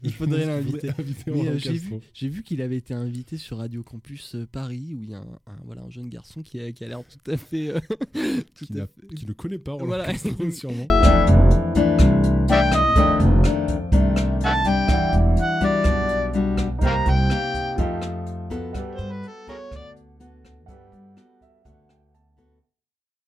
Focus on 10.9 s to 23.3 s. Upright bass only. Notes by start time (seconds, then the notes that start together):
Already playing: F#1
11.03 F1
11.28 F1
11.99 C2
12.96 F1
13.20 F1
13.92 C2
14.88 E1
15.13 E1
15.85 B1
16.82 C2
17.06 C2
17.78 F2
18.74 G2
18.98 G2
19.71 D2
20.68 G2
20.92 G2
21.65 D2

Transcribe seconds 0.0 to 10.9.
il faudrait l'inviter. euh, j'ai vu, vu qu'il avait été invité sur Radio Campus euh, Paris, où il y a un, un- voilà, un jeune garçon qui a, qui a l'air tout à fait. euh, tout Qui à fait- qui ne connaît pas Roland Voilà. Castro, sûrement.